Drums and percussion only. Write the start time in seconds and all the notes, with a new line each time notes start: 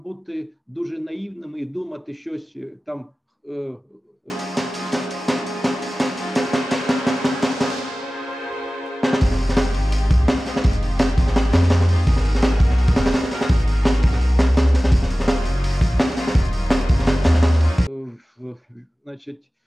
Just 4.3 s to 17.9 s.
4.31 closed hi-hat
4.39 closed hi-hat, open hi-hat
4.57 snare, closed hi-hat, open hi-hat
4.74 closed hi-hat, open hi-hat
4.85 snare
4.92 snare, closed hi-hat, open hi-hat
5.03 closed hi-hat
5.11 closed hi-hat, open hi-hat
5.28 snare, closed hi-hat, open hi-hat
5.38 closed hi-hat
5.46 closed hi-hat, open hi-hat
5.64 snare, closed hi-hat, open hi-hat
5.82 closed hi-hat, open hi-hat
5.92 snare
6.00 snare, closed hi-hat, open hi-hat
6.10 snare
6.17 snare, closed hi-hat, open hi-hat
6.35 snare, closed hi-hat, open hi-hat
6.45 snare
6.53 snare, closed hi-hat, open hi-hat
6.71 snare, closed hi-hat, open hi-hat
6.81 snare
6.89 snare, closed hi-hat, open hi-hat
6.99 closed hi-hat
7.07 snare, closed hi-hat, open hi-hat
7.17 closed hi-hat
7.24 snare, closed hi-hat, open hi-hat
7.42 snare, closed hi-hat, open hi-hat
7.60 snare, closed hi-hat, open hi-hat
7.70 snare, open hi-hat
9.03 snare
9.13 snare
9.21 kick, open hi-hat
9.31 snare
9.38 open hi-hat
9.49 snare
9.57 snare, open hi-hat
9.74 open hi-hat
9.92 open hi-hat
10.11 kick, open hi-hat
10.28 snare, open hi-hat
10.38 snare
10.46 snare, open hi-hat
10.56 snare
10.64 kick, open hi-hat
10.73 closed hi-hat
10.83 open hi-hat
10.99 snare, open hi-hat
11.09 closed hi-hat
11.18 kick, open hi-hat
11.27 snare
11.36 snare, open hi-hat
11.53 snare, open hi-hat
11.63 snare
11.70 snare, open hi-hat
11.81 snare
11.89 open hi-hat
12.07 kick, open hi-hat
12.17 snare
12.25 open hi-hat
12.35 snare
12.42 snare, open hi-hat
12.60 kick, open hi-hat
12.70 snare
12.78 open hi-hat
12.88 kick, open hi-hat
12.96 snare, open hi-hat
13.06 snare, open hi-hat
13.14 snare, open hi-hat
13.23 snare
13.31 snare, open hi-hat
13.41 snare
13.49 kick, open hi-hat
13.60 closed hi-hat
13.68 open hi-hat
13.85 snare, open hi-hat
13.95 closed hi-hat
14.03 kick, open hi-hat
14.13 snare
14.21 open hi-hat
14.39 snare, open hi-hat
14.57 snare, open hi-hat
14.66 snare
14.74 snare, open hi-hat
14.84 snare
14.92 kick, open hi-hat
15.03 snare
15.10 open hi-hat
15.20 snare
15.28 snare, open hi-hat
15.45 open hi-hat
15.64 open hi-hat
15.81 kick, open hi-hat
16.00 snare, open hi-hat
16.10 snare
16.17 snare, open hi-hat
16.27 snare
16.35 kick, open hi-hat
16.45 closed hi-hat
16.53 open hi-hat
16.70 snare, open hi-hat
16.81 closed hi-hat
16.89 kick, open hi-hat
16.99 snare
17.07 snare, open hi-hat
17.24 snare, open hi-hat
17.35 snare
17.43 snare, open hi-hat
17.53 snare
17.61 open hi-hat
17.78 kick, open hi-hat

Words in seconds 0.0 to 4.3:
бути дуже наївними і думати щось там,